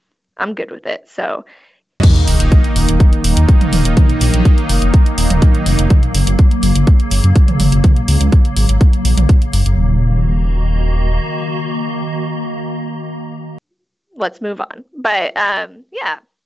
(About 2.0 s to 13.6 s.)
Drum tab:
CC |x---------------|----------------|----------------|----------------|
HH |xxoxxxoxxxoxxxox|xxoxxxoxxxoxxxox|xxoxxxoxxxoxxxox|xxoxxxoxxxoxxxox|
T2 |o------------oo-|o----------o----|o------------oo-|o----------o----|
BD |o---o---o---o---|o---o---o---o---|o---o---o---o---|o---o---o---o---|

CC |----------------|----------------|
HH |----------------|----------------|
T2 |----------------|----------------|
BD |----------------|----------------|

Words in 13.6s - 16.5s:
let's move on. But um, yeah,